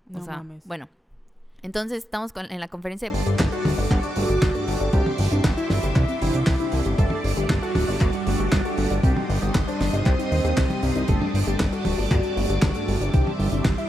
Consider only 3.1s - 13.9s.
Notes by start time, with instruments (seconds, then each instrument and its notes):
Already playing: string machine G3 D5 A5 D6
3.14 analog synth bass G1, synth arpeggio sound G3, open hi-hat
3.27 analog synth bass G1, analog polysynth G2 A3 D4 G4 A4, synth arpeggio sound G4, closed hi-hat
3.39 analog synth bass G1, synth arpeggio sound G3, kick, snare, clap, closed hi-hat
3.52 analog synth lead F#4, synth arpeggio sound A4, closed hi-hat
3.65 analog synth bass D1, synth arpeggio sound G3, open hi-hat, high tom
3.78 analog synth bass G1, analog polysynth G2 A3 D4 G4 A4, synth arpeggio sound D5, open hi-hat
3.91 analog synth bass G1, synth arpeggio sound G3, analog synth lead F#4, kick, clap, closed hi-hat
4.03 synth arpeggio sound D4, closed hi-hat
4.16 analog synth bass G1, analog polysynth G2 A3 D4 G4 A4, synth arpeggio sound G3, open hi-hat
4.29 analog synth bass G1, synth arpeggio sound G4, closed hi-hat
4.42 analog synth bass G1, synth arpeggio sound G3, kick, snare, clap, closed hi-hat
4.55 analog polysynth G2 A3 D4 G4 A4, synth arpeggio sound A4, closed hi-hat
4.68 analog synth bass G1, synth arpeggio sound G3, open hi-hat
4.80 analog synth bass G1, synth arpeggio sound D5, closed hi-hat
4.93 analog synth bass C2, analog polysynth C3 C4 D4 E4 G4, synth arpeggio sound E3, analog synth lead G4, string machine E5 C6, kick, closed hi-hat
5.06 synth arpeggio sound C4, high tom
5.18 analog synth bass G1, synth arpeggio sound E3, open hi-hat
5.32 analog synth bass G1, analog polysynth C3 C4 D4 E4 G4, synth arpeggio sound D4, closed hi-hat
5.44 analog synth bass G1, synth arpeggio sound E3, kick, snare, clap, closed hi-hat
5.57 analog synth lead E4, synth arpeggio sound E4, closed hi-hat
5.70 analog synth bass G1, synth arpeggio sound E3, snare, open hi-hat, high tom
5.83 analog synth bass G1, analog polysynth C3 C4 D4 E4 G4, synth arpeggio sound G4, closed hi-hat
5.95 analog synth bass C2, synth arpeggio sound E3, analog synth lead E4, kick, clap, closed hi-hat
6.08 synth arpeggio sound C4, closed hi-hat
6.21 analog synth bass G1, analog polysynth C3 C4 D4 E4 G4, synth arpeggio sound E3, open hi-hat
6.34 analog synth bass C2, synth arpeggio sound D4, closed hi-hat
6.46 analog synth bass C2, synth arpeggio sound E3, kick, snare, clap, open hi-hat
6.59 analog polysynth C3 C4 D4 E4 G4, synth arpeggio sound E4, closed hi-hat
6.72 analog synth bass C2, synth arpeggio sound E3, open hi-hat
6.85 analog synth bass G1, synth arpeggio sound G4, closed hi-hat
6.98 analog synth bass G1, analog polysynth G2 A3 D4 G4 A4, string machine G3 D5 A5, synth arpeggio sound G3, analog synth lead A4, kick, closed hi-hat
7.10 synth arpeggio sound D4, high tom
7.24 analog synth bass G1, synth arpeggio sound G3, open hi-hat
7.37 analog synth bass G1, analog polysynth G2 A3 D4 G4 A4, synth arpeggio sound G4, closed hi-hat
7.50 analog synth bass G1, synth arpeggio sound G3, kick, snare, clap, closed hi-hat
7.62 analog synth lead F#4, synth arpeggio sound A4, closed hi-hat
7.75 analog synth bass D1, synth arpeggio sound G3, open hi-hat, high tom
7.88 analog synth bass G1, analog polysynth G2 A3 D4 G4 A4, synth arpeggio sound D5, open hi-hat
8.01 analog synth bass G1, synth arpeggio sound G3, analog synth lead F#4, kick, clap, closed hi-hat
8.13 synth arpeggio sound D4, closed hi-hat
8.27 analog synth bass G1, analog polysynth G2 A3 D4 G4 A4, synth arpeggio sound G3, open hi-hat
8.38 analog synth bass G1, synth arpeggio sound G4, closed hi-hat
8.52 analog synth bass G1, synth arpeggio sound G3, kick, snare, clap, closed hi-hat
8.65 analog polysynth G2 A3 D4 G4 A4, synth arpeggio sound A4, closed hi-hat
8.78 analog synth bass G1, synth arpeggio sound G3, open hi-hat
8.90 analog synth bass G1, synth arpeggio sound D5, closed hi-hat
9.03 analog synth bass C2, analog polysynth C3 G3 C4 D#4 G4, synth arpeggio sound G3, string machine G3 D#5 C6 D#6, analog synth lead G4, kick, closed hi-hat
9.16 synth arpeggio sound D#4, high tom
9.29 analog synth bass G1, synth arpeggio sound G3, open hi-hat
9.42 analog synth bass G1, analog polysynth C3 G3 C4 D#4 G4, synth arpeggio sound G4, closed hi-hat
9.55 analog synth bass G1, synth arpeggio sound G3, kick, snare, clap, closed hi-hat
9.67 analog synth lead D4, synth arpeggio sound C5, closed hi-hat
9.80 analog synth bass G1, synth arpeggio sound G3, snare, open hi-hat, high tom
9.93 analog synth bass G1, analog polysynth C3 G3 C4 D#4 G4, synth arpeggio sound D#5, closed hi-hat
10.05 analog synth bass C2, synth arpeggio sound G3, analog synth lead C4, kick, clap, closed hi-hat
10.19 synth arpeggio sound D#4, closed hi-hat
10.32 analog synth bass D#2, synth arpeggio sound D#5, open hi-hat
10.44 analog synth bass D#2, synth arpeggio sound G4, closed hi-hat
10.57 analog synth bass C2, analog polysynth C3 G3 C4 D#4 G4, synth arpeggio sound G4, kick, snare, clap, open hi-hat
10.70 synth arpeggio sound C4, closed hi-hat, high tom
10.83 analog synth bass C2, analog polysynth G2 G3 C4 D#4 G4, synth arpeggio sound C4, open hi-hat
10.95 analog synth bass C2, synth arpeggio sound D#4, closed hi-hat
11.08 analog synth bass G1, analog polysynth G2 A3 D4 G4 A4, synth arpeggio sound G3, analog synth lead A4, string machine D5 A5 D6, kick, closed hi-hat
11.22 synth arpeggio sound D4, high tom
11.34 analog synth bass G1, synth arpeggio sound G3, open hi-hat
11.47 analog synth bass G1, analog polysynth G2 A3 D4 G4 A4, synth arpeggio sound G4, closed hi-hat
11.60 analog synth bass G1, synth arpeggio sound G3, kick, snare, clap, closed hi-hat
11.72 analog synth lead F#4, synth arpeggio sound A4, closed hi-hat
11.85 analog synth bass D1, synth arpeggio sound G3, open hi-hat, high tom
11.98 analog synth bass G1, analog polysynth G2 A3 D4 G4 A4, synth arpeggio sound D5, open hi-hat
12.11 analog synth bass G1, synth arpeggio sound G3, analog synth lead F#4, kick, clap, closed hi-hat
12.23 synth arpeggio sound D4, closed hi-hat
12.37 analog synth bass G1, analog polysynth G2 A3 D4 G4 A4, synth arpeggio sound G3, open hi-hat
12.49 analog synth bass G1, synth arpeggio sound G4, closed hi-hat
12.62 analog synth bass G1, synth arpeggio sound G3, kick, snare, clap, closed hi-hat
12.75 analog polysynth G2 A3 D4 G4 A4, synth arpeggio sound A4, closed hi-hat
12.88 analog synth bass G1, synth arpeggio sound G3, open hi-hat
13.01 analog synth bass G1, synth arpeggio sound D5, closed hi-hat
13.14 analog synth bass C2, analog polysynth C3 C4 D4 E4 G4, synth arpeggio sound E3, analog synth lead G4, string machine E5 C6, kick, closed hi-hat
13.27 synth arpeggio sound C4, high tom
13.39 analog synth bass G1, synth arpeggio sound E3, open hi-hat
13.52 analog synth bass G1, analog polysynth C3 C4 D4 E4 G4, synth arpeggio sound D4, closed hi-hat
13.65 analog synth bass G1, synth arpeggio sound E3, kick, snare, clap, closed hi-hat
13.78 synth arpeggio sound E4, analog synth lead E4, closed hi-hat